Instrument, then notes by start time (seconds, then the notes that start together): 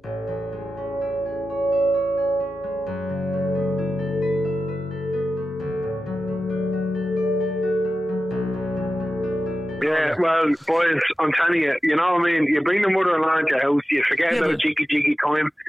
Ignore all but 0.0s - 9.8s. harp
Already playing: A3 C#4 E4 A4
0.04 A1
0.27 E2
0.53 G#3
0.77 C#4
1.01 E4
1.26 G#4
1.50 C#5
1.72 E5
1.94 C#5
2.17 G#4
2.40 C#4
2.64 G#3
2.86 F#2
3.09 C#3
3.33 A3
3.55 B3
3.78 E4
3.99 A4
4.22 B4
4.45 E5
4.68 B4
4.91 A4
5.13 B3
5.37 A3
5.60 D2
5.83 A2
6.06 F#3
6.28 A3
6.50 D4
6.73 F#4
6.95 A4
7.16 D5
7.40 A4
7.63 F#4
7.85 A3
8.09 F#3
8.31 B1
8.54 F#2
8.77 E3
9.00 A3
9.23 D4
9.46 E4
9.69 A4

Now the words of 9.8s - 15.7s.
And Yeah, that. well, boys, I'm telling you, you know what I mean? You bring the mother-in-law into your house, you forget Yeah, about but- jiggy jiggy time,